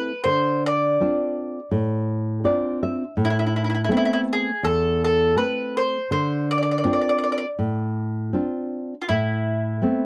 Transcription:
0.00 0.10 A3 soft
0.00 0.11 C4 soft
0.00 0.11 E4 soft
0.00 0.23 B4 medium
0.24 0.97 D3 medium
0.24 0.63 C5 medium
0.66 1.69 D5 medium
1.00 1.58 C4 soft
1.00 1.59 D4 soft
1.00 1.59 F4 soft
1.71 2.42 A2 medium
2.44 3.03 C4 soft
2.44 3.03 D4 soft
2.44 3.04 F4 soft
2.44 2.82 D5 medium
2.83 3.15 E5 medium
3.17 3.88 A2 medium
3.25 3.29 E4 medium
3.30 3.37 E4 medium
3.39 3.45 E4 medium
3.47 3.53 E4 soft
3.56 3.62 E4 soft
3.64 3.69 E4 soft
3.70 3.73 E4 medium
3.75 3.81 E4 soft
3.84 3.89 E4 medium
3.89 4.48 A3 soft
3.89 4.49 B3 soft
3.89 4.49 C4 soft
3.89 3.96 E4 soft
3.97 4.03 E4 medium
4.05 4.12 E4 medium
4.13 4.20 E4 medium
4.33 4.66 G#4 medium
4.63 5.35 E2 medium
4.63 5.02 A4 medium
5.04 5.35 A4 medium
5.36 5.95 A3 soft
5.36 5.96 C4 soft
5.36 5.77 B4 medium
5.77 6.11 C5 medium
6.11 6.82 D3 medium
6.11 6.49 C5 medium
6.51 6.57 D5 medium
6.58 6.61 D5 medium
6.63 6.70 D5 medium
6.71 6.77 D5 medium
6.78 6.83 D5 medium
6.84 7.44 C4 soft
6.84 7.44 D4 soft
6.84 7.44 F4 soft
6.84 6.92 D5 medium
6.93 7.00 D5 medium
7.01 7.08 D5 soft
7.09 7.17 D5 medium
7.18 7.22 D5 medium
7.24 7.31 D5 medium
7.32 7.37 D5 medium
7.38 7.45 D5 medium
7.59 8.31 A2 medium
8.33 8.93 C4 soft
8.33 8.93 D4 soft
8.33 8.94 F4 soft
9.02 9.08 F4 medium
9.09 9.81 A2 medium
9.09 10.05 E4 medium
9.82 10.05 A3 soft
9.82 10.05 B3 soft
9.82 10.05 C4 soft

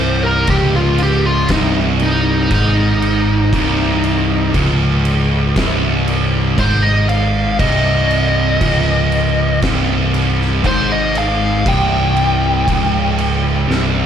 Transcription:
0.00 0.44 C1 medium
0.00 0.47 C2 loud
0.00 0.22 C5 loud
0.23 0.47 A#4 medium
0.47 1.45 C#1 medium
0.47 1.48 C#2 loud
0.47 0.74 G4 loud
0.47 kick loud
0.47 crash medium
0.76 0.99 F4 medium
0.98 crash medium
1.03 1.25 G4 medium
1.26 1.50 F4 medium
1.49 2.47 C1 loud
1.49 2.50 C2 loud
1.49 1.75 D#4 medium
1.49 kick loud
1.49 snare loud
1.49 crash medium
2.00 2.51 D#4 medium
2.00 crash medium
2.51 3.49 G#1 loud
2.51 3.52 G#2 loud
2.51 4.52 D#4 loud
2.51 kick loud
2.51 crash medium
3.02 crash medium
3.53 4.50 C1 medium
3.53 4.53 C2 loud
3.53 kick loud
3.53 crash medium
4.04 crash medium
4.54 5.52 C#1 loud
4.54 5.55 C#2 loud
4.54 kick loud
4.54 crash medium
5.05 crash medium
5.55 6.54 C1 loud
5.55 6.57 C2 loud
5.55 kick loud
5.55 snare loud
5.55 crash medium
6.08 crash medium
6.57 7.56 G#1 loud
6.57 7.58 G#2 loud
6.57 6.83 C5 loud
6.57 kick loud
6.57 crash medium
6.82 7.08 D#5 medium
7.09 7.58 F5 medium
7.09 crash medium
7.59 8.57 C1 loud
7.59 8.60 C2 loud
7.59 9.59 D#5 loud
7.59 kick loud
7.59 crash loud
8.11 crash medium
8.61 9.59 C#1 loud
8.61 9.61 C#2 loud
8.61 kick loud
8.61 crash medium
9.12 crash medium
9.62 10.60 C1 medium
9.62 10.63 C2 loud
9.62 kick loud
9.62 snare loud
9.62 crash medium
10.14 crash medium
10.41 snare soft
10.63 11.62 G#1 loud
10.63 11.64 G#2 loud
10.63 10.90 C5 loud
10.63 kick loud
10.63 crash medium
10.92 11.16 D#5 loud
11.15 11.66 F5 medium
11.15 crash medium
11.66 12.64 C1 loud
11.66 12.66 C2 loud
11.66 13.67 G5 loud
11.66 kick loud
11.66 crash medium
12.17 crash medium
12.68 13.65 C#1 loud
12.68 13.68 C#2 loud
12.68 kick loud
12.68 crash medium
13.18 crash medium
13.68 14.06 C1 loud
13.68 14.06 C2 loud
13.68 snare medium

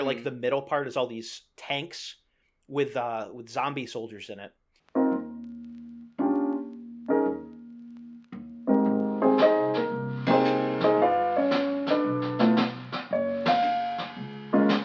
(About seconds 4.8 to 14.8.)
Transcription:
4.95 5.11 C4 medium
4.95 5.11 D#4 soft
4.95 5.12 F4 medium
4.95 5.12 A#4 medium
5.12 6.01 D#2 medium
6.18 7.07 D#2 medium
6.18 6.51 C#4 medium
6.18 6.51 D4 medium
6.18 6.52 F4 soft
6.18 6.52 G4 medium
7.08 7.24 C#4 medium
7.08 7.25 D#4 soft
7.08 7.25 G#4 soft
7.08 7.25 A#4 medium
7.25 8.14 D#2 medium
8.32 8.82 D#2 medium
8.67 9.35 G#2 medium
8.67 9.21 C4 soft
8.67 9.35 D#4 soft
8.67 9.21 G4 medium
8.67 9.36 A#4 medium
8.85 9.52 G#1 medium
8.85 brush sweep soft
9.22 9.39 C4 medium
9.22 9.39 G4 medium
9.22 9.39 G#4 medium
9.22 9.39 C5 medium
9.38 9.75 D#5 medium
9.38 snare medium
9.38 hi-hat pedal soft
9.42 9.75 D#4 medium
9.42 9.75 G#4 medium
9.42 9.75 C5 medium
9.56 9.73 C2 medium
9.74 9.91 A1 medium
9.74 10.25 A#3 medium
9.74 10.25 A#4 medium
9.74 snare soft
9.91 10.94 C2 medium
9.91 brush sweep soft
10.26 10.94 A#3 medium
10.26 10.29 C4 medium
10.26 10.83 D#4 medium
10.26 10.78 C5 medium
10.26 10.95 G5 medium
10.26 kick medium
10.26 ride medium
10.31 10.78 C4 medium
10.31 10.78 G4 medium
10.31 10.78 G#4 medium
10.45 hi-hat pedal medium
10.80 kick soft
10.80 snare soft
10.84 10.99 D#4 medium
10.84 11.00 G#4 medium
10.84 10.99 C5 medium
10.84 10.99 D#5 medium
10.98 12.00 G1 medium
10.98 brush sweep soft
11.02 11.35 F4 medium
11.02 11.35 B4 medium
11.02 11.34 D5 medium
11.02 11.34 F5 loud
11.37 11.85 C#4 medium
11.37 11.84 C#5 medium
11.51 snare medium
11.51 hi-hat pedal medium
11.86 12.38 A4 medium
11.86 12.38 D5 medium
11.86 snare soft
11.90 12.38 D4 medium
11.90 12.38 B4 medium
12.04 12.89 B1 medium
12.04 brush sweep soft
12.22 snare soft
12.39 12.55 A3 medium
12.39 12.56 B3 medium
12.39 12.56 E4 medium
12.39 12.56 F4 medium
12.39 snare soft
12.57 snare medium
12.57 hi-hat pedal medium
12.92 muted upright bass stroke soft
12.92 snare soft
13.10 14.12 F#1 medium
13.10 13.46 C#5 medium
13.10 brush sweep soft
13.46 13.96 F5 medium
13.46 snare medium
13.46 ride medium
13.63 hi-hat pedal soft
13.98 snare soft
14.15 14.84 C#2 medium
14.15 brush sweep soft
14.53 14.68 G#3 medium
14.53 14.68 A#3 medium
14.53 14.68 C#4 medium
14.53 14.68 F4 medium
14.69 snare medium
14.69 hi-hat pedal medium

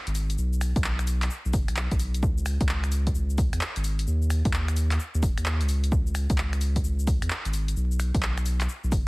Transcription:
0.07 0.36 G#1 medium
0.07 closed hi-hat medium
0.07 shaker soft
0.15 open hi-hat loud
0.15 shaker medium
0.30 closed hi-hat medium
0.30 shaker soft
0.38 0.73 B1 medium
0.38 shaker soft
0.53 shaker soft
0.61 finger snap medium
0.61 open hi-hat loud
0.61 shaker medium
0.76 1.29 B1 loud
0.76 kick loud
0.76 closed hi-hat medium
0.76 shaker soft
0.84 clap loud
0.84 shaker soft
0.99 finger snap medium
0.99 closed hi-hat soft
0.99 shaker soft
1.07 open hi-hat loud
1.07 shaker medium
1.22 clap medium
1.22 closed hi-hat medium
1.22 shaker soft
1.30 shaker soft
1.45 1.55 B1 loud
1.45 shaker soft
1.53 1.67 F#1 medium
1.53 kick loud
1.53 open hi-hat loud
1.53 shaker medium
1.68 1.88 B1 medium
1.68 finger snap medium
1.68 closed hi-hat medium
1.68 shaker soft
1.77 clap loud
1.77 shaker soft
1.91 2.24 B1 loud
1.91 kick medium
1.91 closed hi-hat medium
1.91 shaker soft
1.99 open hi-hat loud
1.99 shaker medium
2.14 closed hi-hat medium
2.14 shaker soft
2.23 2.58 C#2 loud
2.23 kick loud
2.23 shaker soft
2.38 shaker soft
2.46 finger snap medium
2.46 open hi-hat loud
2.46 shaker medium
2.61 3.13 C#2 loud
2.61 kick loud
2.61 closed hi-hat medium
2.61 shaker soft
2.69 clap loud
2.69 shaker soft
2.84 finger snap medium
2.84 closed hi-hat soft
2.84 shaker soft
2.92 open hi-hat loud
2.92 shaker medium
3.07 kick medium
3.07 closed hi-hat medium
3.07 shaker soft
3.15 3.50 C#2 medium
3.15 shaker soft
3.30 shaker soft
3.38 kick loud
3.38 open hi-hat loud
3.38 shaker medium
3.53 3.60 E2 loud
3.53 finger snap medium
3.53 closed hi-hat medium
3.53 shaker soft
3.61 clap loud
3.61 shaker soft
3.76 4.06 G#1 medium
3.76 closed hi-hat medium
3.76 shaker soft
3.84 open hi-hat loud
3.84 shaker medium
3.99 closed hi-hat medium
3.99 shaker soft
4.07 4.42 D#2 medium
4.07 shaker soft
4.22 shaker soft
4.30 finger snap medium
4.30 open hi-hat loud
4.30 shaker medium
4.45 4.98 D#2 loud
4.45 kick loud
4.45 closed hi-hat medium
4.45 shaker soft
4.53 clap loud
4.53 shaker soft
4.68 finger snap medium
4.68 closed hi-hat soft
4.68 shaker soft
4.77 open hi-hat loud
4.77 shaker medium
4.91 clap medium
4.91 closed hi-hat medium
4.91 shaker soft
5.00 shaker soft
5.14 5.24 D#2 loud
5.14 shaker soft
5.23 5.36 D#1 medium
5.23 kick loud
5.23 open hi-hat loud
5.23 shaker medium
5.38 5.62 D#2 medium
5.38 finger snap medium
5.38 closed hi-hat medium
5.38 shaker soft
5.46 clap loud
5.46 shaker soft
5.61 6.27 C#2 loud
5.61 closed hi-hat medium
5.61 shaker soft
5.69 open hi-hat loud
5.69 shaker medium
5.84 closed hi-hat medium
5.84 shaker soft
5.92 kick loud
5.92 shaker soft
6.07 shaker soft
6.15 finger snap medium
6.15 open hi-hat loud
6.15 shaker medium
6.30 6.83 C#2 loud
6.30 kick loud
6.30 closed hi-hat medium
6.30 shaker soft
6.38 clap loud
6.38 shaker soft
6.53 finger snap medium
6.53 closed hi-hat soft
6.53 shaker soft
6.61 open hi-hat loud
6.61 shaker medium
6.76 kick medium
6.76 closed hi-hat medium
6.76 shaker soft
6.84 7.19 C#2 medium
6.84 shaker soft
6.99 shaker soft
7.07 kick loud
7.07 open hi-hat loud
7.07 shaker medium
7.22 7.29 E2 loud
7.22 finger snap medium
7.22 closed hi-hat medium
7.22 shaker soft
7.30 clap loud
7.30 shaker soft
7.45 7.75 G#1 medium
7.45 closed hi-hat medium
7.45 shaker soft
7.53 open hi-hat loud
7.53 shaker medium
7.68 closed hi-hat medium
7.68 shaker soft
7.76 8.12 B1 medium
7.76 shaker soft
7.91 shaker soft
8.00 finger snap medium
8.00 open hi-hat loud
8.00 shaker medium
8.15 8.67 B1 loud
8.15 kick loud
8.15 closed hi-hat medium
8.15 shaker soft
8.23 clap loud
8.23 shaker soft
8.38 finger snap medium
8.38 closed hi-hat soft
8.38 shaker soft
8.46 open hi-hat loud
8.46 shaker medium
8.61 clap medium
8.61 closed hi-hat medium
8.61 shaker soft
8.69 shaker soft
8.84 8.93 B1 loud
8.84 shaker soft
8.92 9.08 F#1 medium
8.92 kick loud
8.92 open hi-hat loud
8.92 shaker medium

